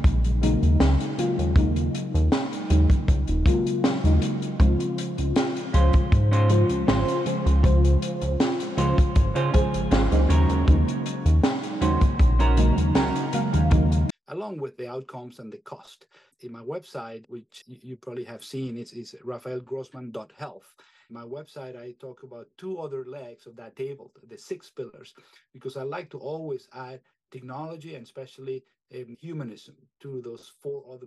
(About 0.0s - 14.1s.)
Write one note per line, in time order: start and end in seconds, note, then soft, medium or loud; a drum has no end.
0.00 0.38 C#3 medium
0.00 0.38 F#3 medium
0.00 0.38 G#3 medium
0.00 0.38 A#3 medium
0.00 0.39 D#4 medium
0.04 0.56 A#1 loud
0.04 kick loud
0.04 closed hi-hat medium
0.24 closed hi-hat soft
0.42 1.14 C#3 loud
0.42 1.14 F#3 medium
0.42 1.14 G#3 medium
0.42 1.14 A#3 medium
0.42 1.15 D#4 loud
0.42 closed hi-hat loud
0.62 0.77 D#2 medium
0.62 closed hi-hat medium
0.80 0.97 C#2 medium
0.80 snare loud
0.80 closed hi-hat medium
1.00 closed hi-hat medium
1.18 1.52 C#3 medium
1.18 1.52 F#3 medium
1.18 1.52 G#3 medium
1.18 1.52 A#3 medium
1.18 1.53 F4 medium
1.18 closed hi-hat medium
1.38 1.89 D#2 loud
1.38 closed hi-hat soft
1.55 2.65 C#3 medium
1.55 2.66 F#3 medium
1.55 2.66 G#3 medium
1.55 2.66 A#3 medium
1.55 2.67 D#4 medium
1.55 kick loud
1.55 closed hi-hat medium
1.76 closed hi-hat soft
1.95 closed hi-hat medium
2.14 2.29 D#2 loud
2.14 closed hi-hat medium
2.32 snare loud
2.32 closed hi-hat medium
2.53 closed hi-hat medium
2.70 2.87 D#2 loud
2.70 3.42 C#3 medium
2.70 3.42 F#3 medium
2.70 3.42 G#3 medium
2.70 3.42 A#3 medium
2.70 3.42 D#4 medium
2.70 closed hi-hat medium
2.90 kick loud
2.90 closed hi-hat medium
3.08 3.25 C#2 medium
3.08 kick loud
3.08 closed hi-hat medium
3.27 3.43 D#1 medium
3.27 closed hi-hat medium
3.46 3.99 C#3 medium
3.46 3.99 F#3 medium
3.46 4.00 G#3 medium
3.46 4.00 A#3 medium
3.46 4.00 F4 loud
3.46 kick loud
3.46 closed hi-hat medium
3.67 closed hi-hat medium
3.84 snare loud
3.84 closed hi-hat medium
4.04 4.19 D#2 medium
4.04 4.56 C#3 medium
4.04 4.56 F#3 medium
4.04 4.56 G#3 medium
4.04 4.56 A#3 medium
4.04 4.56 D#4 medium
4.04 closed hi-hat medium
4.22 closed hi-hat loud
4.42 closed hi-hat medium
4.59 4.76 C#2 medium
4.59 5.69 C#3 medium
4.59 5.70 F3 medium
4.59 5.70 G#3 medium
4.59 5.70 C4 medium
4.59 5.71 F4 medium
4.59 muted clean electric guitar stroke loud
4.59 kick loud
4.59 closed hi-hat medium
4.80 muted clean electric guitar stroke soft
4.80 closed hi-hat medium
4.98 closed hi-hat loud
5.18 5.33 C#2 loud
5.18 closed hi-hat medium
5.36 snare loud
5.36 closed hi-hat medium
5.56 closed hi-hat soft
5.73 5.90 C#2 loud
5.73 6.45 C#3 medium
5.73 6.46 F3 medium
5.73 6.46 G#3 medium
5.73 5.94 C#4 medium
5.73 5.94 F4 medium
5.73 6.46 F4 medium
5.73 5.94 C5 medium
5.73 6.46 C5 medium
5.73 closed hi-hat medium
5.93 kick loud
5.93 closed hi-hat medium
6.11 6.64 G#2 loud
6.11 muted clean electric guitar stroke soft
6.11 kick loud
6.11 closed hi-hat medium
6.31 6.50 C#4 loud
6.31 6.50 F4 loud
6.31 6.50 C5 loud
6.31 closed hi-hat medium
6.49 7.21 C#3 loud
6.49 7.22 F3 medium
6.49 7.22 G#3 medium
6.49 7.22 F4 loud
6.49 7.22 C5 medium
6.49 closed hi-hat medium
6.69 6.85 C#2 medium
6.69 muted clean electric guitar stroke soft
6.69 closed hi-hat medium
6.87 7.04 G#1 medium
6.87 7.17 C#4 medium
6.87 7.17 F4 medium
6.87 7.17 C5 medium
6.87 snare loud
6.87 closed hi-hat medium
7.08 closed hi-hat medium
7.25 7.59 C#3 medium
7.25 7.59 F3 medium
7.25 7.60 G#3 medium
7.25 7.60 G#4 medium
7.25 7.60 C5 medium
7.25 closed hi-hat medium
7.45 7.97 C#2 loud
7.45 muted clean electric guitar stroke medium
7.45 closed hi-hat medium
7.62 8.73 C#3 medium
7.62 8.73 F3 medium
7.62 8.74 G#3 medium
7.62 8.74 F4 medium
7.62 8.74 C5 medium
7.62 muted clean electric guitar stroke loud
7.62 kick loud
7.62 closed hi-hat medium
7.83 muted clean electric guitar stroke soft
7.83 closed hi-hat medium
8.02 closed hi-hat loud
8.21 8.36 C#2 loud
8.21 closed hi-hat medium
8.40 snare loud
8.40 closed hi-hat medium
8.60 closed hi-hat medium
8.77 8.94 C#2 loud
8.77 9.49 C#3 medium
8.77 9.49 F3 medium
8.77 9.49 G#3 medium
8.77 8.98 C#4 medium
8.77 8.98 F4 medium
8.77 9.50 F4 medium
8.77 9.50 C5 medium
8.77 8.98 C5 medium
8.77 closed hi-hat medium
8.98 kick loud
8.98 closed hi-hat medium
9.15 9.32 G#1 medium
9.15 muted clean electric guitar stroke soft
9.15 kick loud
9.15 closed hi-hat medium
9.35 9.50 C#3 medium
9.35 9.53 C#4 loud
9.35 9.54 F4 loud
9.35 9.53 C5 loud
9.35 closed hi-hat soft
9.53 10.07 C#3 medium
9.53 10.07 F3 medium
9.53 10.07 G#3 medium
9.53 10.08 G#4 loud
9.53 10.07 C5 medium
9.53 9.89 G#5 medium
9.53 kick medium
9.53 closed hi-hat medium
9.73 9.88 G#1 soft
9.73 muted clean electric guitar stroke soft
9.73 closed hi-hat medium
9.91 10.08 G#1 medium
9.91 10.20 C#4 medium
9.91 10.21 F4 medium
9.91 10.21 C5 medium
9.91 10.27 F5 medium
9.91 snare loud
9.91 closed hi-hat medium
10.11 10.26 C#2 loud
10.11 10.63 C#3 medium
10.11 10.63 F#3 medium
10.11 10.63 G#3 medium
10.11 10.64 A#3 medium
10.11 10.64 D#4 loud
10.11 closed hi-hat medium
10.29 10.46 D#2 medium
10.29 10.75 C#4 loud
10.29 10.76 F#4 medium
10.29 10.76 A#4 loud
10.29 10.65 C#5 medium
10.29 closed hi-hat loud
10.49 10.64 D#2 medium
10.49 closed hi-hat medium
10.66 10.84 D#2 loud
10.66 11.77 C#3 medium
10.66 11.77 F#3 medium
10.66 11.77 G#3 medium
10.66 11.78 A#3 medium
10.66 11.78 D#4 medium
10.66 kick loud
10.66 closed hi-hat medium
10.87 muted clean electric guitar stroke soft
10.87 closed hi-hat medium
11.06 closed hi-hat medium
11.25 11.40 D#2 loud
11.25 closed hi-hat medium
11.43 snare loud
11.43 closed hi-hat medium
11.63 closed hi-hat medium
11.81 11.98 D#2 loud
11.81 12.53 C#3 medium
11.81 12.53 F#3 medium
11.81 12.53 G#3 medium
11.81 12.53 A#3 medium
11.81 12.01 C#4 medium
11.81 12.54 D#4 medium
11.81 12.02 F#4 medium
11.81 12.02 C5 medium
11.81 closed hi-hat loud
12.01 kick medium
12.01 closed hi-hat medium
12.19 12.72 A#1 loud
12.19 muted clean electric guitar stroke soft
12.19 kick loud
12.19 closed hi-hat medium
12.39 12.57 C#4 loud
12.39 12.58 F#4 loud
12.39 12.58 A#4 loud
12.39 closed hi-hat medium
12.57 13.29 C#3 loud
12.57 13.29 F#3 medium
12.57 13.29 G#3 medium
12.57 13.30 A#3 medium
12.57 13.30 D#4 loud
12.57 closed hi-hat loud
12.77 12.92 D#2 medium
12.77 muted clean electric guitar stroke soft
12.77 closed hi-hat medium
12.95 13.12 C#2 medium
12.95 13.24 C#4 medium
12.95 13.25 F#4 medium
12.95 13.25 A#4 medium
12.95 snare loud
12.95 closed hi-hat medium
13.16 closed hi-hat medium
13.33 13.67 C#3 medium
13.33 13.67 F#3 medium
13.33 13.67 G#3 medium
13.33 13.67 A#3 medium
13.33 13.68 F5 medium
13.33 closed hi-hat loud
13.53 14.04 D#2 loud
13.53 muted clean electric guitar stroke medium
13.53 closed hi-hat medium
13.70 14.11 C#3 medium
13.70 14.11 F#3 medium
13.70 14.11 G#3 medium
13.70 14.11 A#3 medium
13.70 14.11 D#4 medium
13.70 muted clean electric guitar stroke loud
13.70 kick loud
13.70 closed hi-hat medium
13.91 muted clean electric guitar stroke soft
13.91 closed hi-hat medium